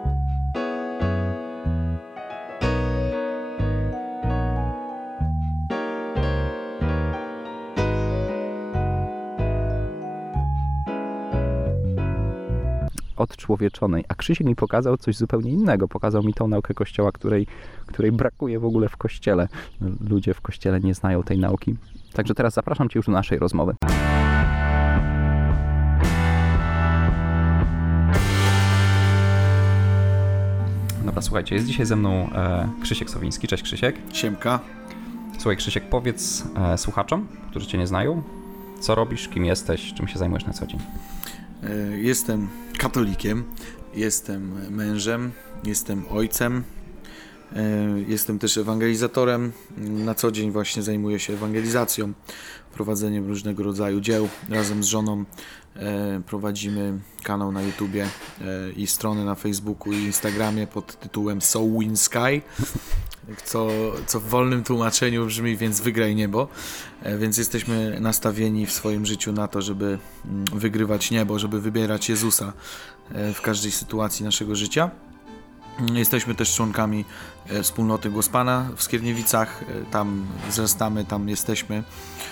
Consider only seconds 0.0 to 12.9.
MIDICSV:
0, 0, Header, 1, 4, 480
1, 0, Start_track
1, 0, Key_signature, 5, "major"
1, 0, Tempo, 644468
1, 32, Time_signature, 4, 2, 24, 8
1, 9594, End_track
2, 0, Start_track
2, 0, Title_t, "Vibraphone"
2, 0, Program_c, 0, 11
2, 0, Note_on_c, 0, 78, 81
2, 723, Note_off_c, 0, 78, 0
2, 2203, Note_on_c, 0, 73, 78
2, 2443, Note_off_c, 0, 73, 0
2, 2445, Note_on_c, 0, 75, 83
2, 2925, Note_on_c, 0, 78, 94
2, 2931, Note_off_c, 0, 75, 0
2, 3399, Note_on_c, 0, 80, 98
2, 3411, Note_off_c, 0, 78, 0
2, 3641, Note_off_c, 0, 80, 0
2, 3642, Note_on_c, 0, 79, 85
2, 4565, Note_off_c, 0, 79, 0
2, 6038, Note_on_c, 0, 73, 81
2, 6257, Note_off_c, 0, 73, 0
2, 6265, Note_on_c, 0, 75, 83
2, 6490, Note_off_c, 0, 75, 0
2, 6507, Note_on_c, 0, 78, 92
2, 6958, Note_off_c, 0, 78, 0
2, 6985, Note_on_c, 0, 76, 79
2, 7225, Note_on_c, 0, 75, 99
2, 7235, Note_off_c, 0, 76, 0
2, 7462, Note_on_c, 0, 78, 87
2, 7475, Note_off_c, 0, 75, 0
2, 7699, Note_on_c, 0, 80, 101
2, 7714, Note_off_c, 0, 78, 0
2, 8429, Note_on_c, 0, 73, 89
2, 8448, Note_off_c, 0, 80, 0
2, 8675, Note_on_c, 0, 71, 77
2, 8678, Note_off_c, 0, 73, 0
2, 9366, Note_off_c, 0, 71, 0
2, 9406, Note_on_c, 0, 76, 74
2, 9594, Note_off_c, 0, 76, 0
2, 9594, End_track
3, 0, Start_track
3, 0, Title_t, "Grand piano"
3, 0, Program_c, 1, 0
3, 0, Control_c, 1, 64, 127
3, 42, Control_c, 1, 64, 0
3, 184, Control_c, 1, 64, 127
3, 406, Note_on_c, 1, 59, 87
3, 407, Note_on_c, 1, 64, 76
3, 409, Note_on_c, 1, 68, 76
3, 415, Note_on_c, 1, 73, 99
3, 725, Note_off_c, 1, 59, 0
3, 725, Note_off_c, 1, 64, 0
3, 726, Note_off_c, 1, 68, 0
3, 729, Note_off_c, 1, 73, 0
3, 742, Note_on_c, 1, 59, 80
3, 747, Note_on_c, 1, 64, 77
3, 748, Note_on_c, 1, 68, 77
3, 755, Note_on_c, 1, 73, 93
3, 1194, Note_off_c, 1, 59, 0
3, 1196, Note_off_c, 1, 64, 0
3, 1197, Note_off_c, 1, 68, 0
3, 1200, Note_off_c, 1, 73, 0
3, 1612, Note_on_c, 1, 78, 62
3, 1619, Note_on_c, 1, 75, 55
3, 1706, Note_off_c, 1, 78, 0
3, 1710, Note_off_c, 1, 75, 0
3, 1713, Note_on_c, 1, 80, 65
3, 1717, Note_on_c, 1, 76, 54
3, 1842, Note_off_c, 1, 76, 0
3, 1844, Note_off_c, 1, 80, 0
3, 1853, Note_on_c, 1, 76, 59
3, 1858, Note_on_c, 1, 73, 49
3, 1945, Note_on_c, 1, 59, 116
3, 1947, Note_off_c, 1, 73, 0
3, 1951, Note_on_c, 1, 63, 98
3, 1955, Note_on_c, 1, 70, 103
3, 1958, Note_on_c, 1, 73, 116
3, 1961, Control_c, 1, 64, 0
3, 2079, Note_off_c, 1, 76, 0
3, 2088, Control_c, 1, 64, 127
3, 2293, Note_off_c, 1, 59, 0
3, 2296, Note_off_c, 1, 63, 0
3, 2298, Note_off_c, 1, 70, 0
3, 2300, Note_off_c, 1, 73, 0
3, 2324, Note_on_c, 1, 59, 77
3, 2328, Note_on_c, 1, 63, 64
3, 2329, Note_on_c, 1, 70, 67
3, 2336, Note_on_c, 1, 73, 77
3, 2643, Note_off_c, 1, 59, 0
3, 2645, Note_off_c, 1, 63, 0
3, 2645, Note_off_c, 1, 70, 0
3, 2649, Note_off_c, 1, 73, 0
3, 2669, Note_on_c, 1, 59, 74
3, 2673, Note_on_c, 1, 63, 62
3, 2674, Note_on_c, 1, 70, 65
3, 2677, Note_on_c, 1, 73, 78
3, 3116, Note_off_c, 1, 59, 0
3, 3119, Note_off_c, 1, 63, 0
3, 3119, Note_off_c, 1, 70, 0
3, 3121, Note_off_c, 1, 73, 0
3, 3143, Note_on_c, 1, 59, 63
3, 3148, Note_on_c, 1, 63, 69
3, 3149, Note_on_c, 1, 70, 62
3, 3152, Note_on_c, 1, 71, 59
3, 3201, Note_on_c, 1, 73, 82
3, 3207, Note_off_c, 1, 71, 0
3, 3866, Note_off_c, 1, 59, 0
3, 3868, Note_off_c, 1, 63, 0
3, 3869, Note_off_c, 1, 70, 0
3, 3880, Control_c, 1, 64, 0
3, 3895, Note_off_c, 1, 73, 0
3, 4013, Control_c, 1, 64, 127
3, 4245, Note_on_c, 1, 58, 88
3, 4248, Note_on_c, 1, 63, 83
3, 4249, Note_on_c, 1, 67, 81
3, 4253, Note_on_c, 1, 73, 96
3, 4563, Note_off_c, 1, 58, 0
3, 4565, Note_off_c, 1, 63, 0
3, 4565, Note_off_c, 1, 67, 0
3, 4567, Note_off_c, 1, 73, 0
3, 4582, Note_on_c, 1, 58, 87
3, 4585, Note_on_c, 1, 63, 76
3, 4587, Note_on_c, 1, 67, 75
3, 4592, Note_on_c, 1, 72, 79
3, 4638, Note_on_c, 1, 73, 99
3, 4647, Note_off_c, 1, 72, 0
3, 5033, Note_off_c, 1, 58, 0
3, 5034, Note_off_c, 1, 63, 0
3, 5035, Note_off_c, 1, 67, 0
3, 5061, Note_off_c, 1, 73, 0
3, 5073, Note_on_c, 1, 58, 85
3, 5074, Note_on_c, 1, 63, 70
3, 5079, Note_on_c, 1, 67, 75
3, 5081, Note_on_c, 1, 71, 75
3, 5129, Note_on_c, 1, 73, 87
3, 5131, Note_off_c, 1, 71, 0
3, 5311, Note_on_c, 1, 79, 75
3, 5533, Note_off_c, 1, 79, 0
3, 5551, Note_on_c, 1, 82, 66
3, 5742, Note_off_c, 1, 58, 0
3, 5742, Note_off_c, 1, 63, 0
3, 5745, Note_off_c, 1, 67, 0
3, 5770, Note_off_c, 1, 73, 0
3, 5773, Note_off_c, 1, 82, 0
3, 5782, Note_on_c, 1, 56, 106
3, 5787, Note_on_c, 1, 63, 101
3, 5792, Note_on_c, 1, 66, 103
3, 5793, Note_on_c, 1, 71, 125
3, 5799, Control_c, 1, 64, 0
3, 5922, Control_c, 1, 64, 127
3, 6131, Note_off_c, 1, 56, 0
3, 6133, Note_off_c, 1, 63, 0
3, 6136, Note_off_c, 1, 66, 0
3, 6136, Note_off_c, 1, 71, 0
3, 6166, Note_on_c, 1, 56, 79
3, 6169, Note_on_c, 1, 63, 71
3, 6175, Note_on_c, 1, 66, 66
3, 6176, Note_on_c, 1, 71, 80
3, 6484, Note_off_c, 1, 56, 0
3, 6485, Note_off_c, 1, 63, 0
3, 6488, Note_off_c, 1, 66, 0
3, 6488, Note_off_c, 1, 71, 0
3, 6505, Note_on_c, 1, 56, 67
3, 6508, Note_on_c, 1, 63, 66
3, 6512, Note_on_c, 1, 66, 64
3, 6514, Note_on_c, 1, 71, 80
3, 6955, Note_off_c, 1, 56, 0
3, 6956, Note_off_c, 1, 63, 0
3, 6958, Note_off_c, 1, 66, 0
3, 6959, Note_off_c, 1, 71, 0
3, 6985, Note_on_c, 1, 56, 73
3, 6989, Note_on_c, 1, 51, 71
3, 6992, Note_on_c, 1, 66, 67
3, 6994, Note_on_c, 1, 71, 80
3, 7708, Note_off_c, 1, 56, 0
3, 7710, Note_off_c, 1, 51, 0
3, 7712, Note_off_c, 1, 66, 0
3, 7712, Note_off_c, 1, 71, 0
3, 7719, Control_c, 1, 64, 0
3, 7841, Control_c, 1, 64, 127
3, 8090, Note_on_c, 1, 56, 70
3, 8094, Note_on_c, 1, 61, 65
3, 8099, Note_on_c, 1, 64, 62
3, 8100, Note_on_c, 1, 71, 81
3, 8407, Note_off_c, 1, 56, 0
3, 8409, Note_off_c, 1, 61, 0
3, 8411, Note_off_c, 1, 64, 0
3, 8412, Note_off_c, 1, 71, 0
3, 8430, Note_on_c, 1, 56, 73
3, 8433, Note_on_c, 1, 61, 61
3, 8438, Note_on_c, 1, 64, 72
3, 8439, Note_on_c, 1, 71, 76
3, 8671, Note_off_c, 1, 56, 0
3, 8673, Note_off_c, 1, 61, 0
3, 8675, Note_off_c, 1, 64, 0
3, 8676, Note_off_c, 1, 71, 0
3, 8682, Control_c, 1, 64, 0
3, 8809, Control_c, 1, 64, 127
3, 8915, Note_on_c, 1, 54, 64
3, 8917, Note_on_c, 1, 64, 66
3, 8919, Note_on_c, 1, 61, 63
3, 8922, Note_on_c, 1, 71, 76
3, 9587, Note_off_c, 1, 54, 0
3, 9589, Note_off_c, 1, 61, 0
3, 9589, Note_off_c, 1, 64, 0
3, 9591, Note_off_c, 1, 71, 0
3, 9594, End_track
4, 0, Start_track
4, 0, Title_t, "Fingered electric bass"
4, 0, Program_c, 2, 33
4, 38, Note_on_c, 2, 37, 98
4, 367, Note_off_c, 2, 37, 0
4, 760, Note_on_c, 2, 42, 86
4, 966, Note_off_c, 2, 42, 0
4, 1235, Note_on_c, 2, 40, 90
4, 1443, Note_off_c, 2, 40, 0
4, 1956, Note_on_c, 2, 35, 104
4, 2285, Note_off_c, 2, 35, 0
4, 2678, Note_on_c, 2, 32, 87
4, 2884, Note_off_c, 2, 32, 0
4, 3159, Note_on_c, 2, 34, 99
4, 3486, Note_off_c, 2, 34, 0
4, 3877, Note_on_c, 2, 39, 93
4, 4205, Note_off_c, 2, 39, 0
4, 4596, Note_on_c, 2, 37, 85
4, 4802, Note_off_c, 2, 37, 0
4, 5076, Note_on_c, 2, 39, 89
4, 5282, Note_off_c, 2, 39, 0
4, 5797, Note_on_c, 2, 32, 105
4, 6125, Note_off_c, 2, 32, 0
4, 6514, Note_on_c, 2, 30, 84
4, 6722, Note_off_c, 2, 30, 0
4, 6996, Note_on_c, 2, 32, 94
4, 7325, Note_off_c, 2, 32, 0
4, 7713, Note_on_c, 2, 37, 106
4, 8044, Note_off_c, 2, 37, 0
4, 8440, Note_on_c, 2, 35, 78
4, 8647, Note_off_c, 2, 35, 0
4, 8684, Note_on_c, 2, 30, 111
4, 8801, Note_off_c, 2, 30, 0
4, 8819, Note_on_c, 2, 42, 92
4, 8904, Note_off_c, 2, 42, 0
4, 8921, Note_on_c, 2, 30, 97
4, 9040, Note_off_c, 2, 30, 0
4, 9060, Note_on_c, 2, 32, 86
4, 9145, Note_off_c, 2, 32, 0
4, 9303, Note_on_c, 2, 34, 87
4, 9387, Note_off_c, 2, 34, 0
4, 9405, Note_on_c, 2, 35, 83
4, 9522, Note_off_c, 2, 35, 0
4, 9543, Note_on_c, 2, 37, 89
4, 9594, Note_off_c, 2, 37, 0
4, 9594, End_track
0, 0, End_of_file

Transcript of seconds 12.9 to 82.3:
odczłowieczonej. A Krzysiek mi pokazał coś zupełnie innego. Pokazał mi tą naukę Kościoła, której, której brakuje w ogóle w Kościele. Ludzie w Kościele nie znają tej nauki. Także teraz zapraszam Cię już do naszej rozmowy. Dobra, słuchajcie, jest dzisiaj ze mną e, Krzysiek Sowiński. Cześć Krzysiek. Siemka. Słuchaj, Krzysiek, powiedz e, słuchaczom, którzy Cię nie znają, co robisz, kim jesteś, czym się zajmujesz na co dzień? E, jestem katolikiem, jestem mężem, jestem ojcem, e, jestem też ewangelizatorem. Na co dzień właśnie zajmuję się ewangelizacją, prowadzeniem różnego rodzaju dzieł. Razem z żoną e, prowadzimy kanał na YouTubie i stronę na Facebooku i Instagramie pod tytułem So Win Sky co, co w wolnym tłumaczeniu brzmi więc wygraj niebo. E, więc jesteśmy nastawieni w swoim życiu na to, żeby mm, wygrywać niebo, żeby wybierać Jezusa e, w każdej sytuacji naszego życia. Jesteśmy też członkami e, wspólnoty Głos Pana w Skierniewicach. Tam wzrastamy, tam jesteśmy.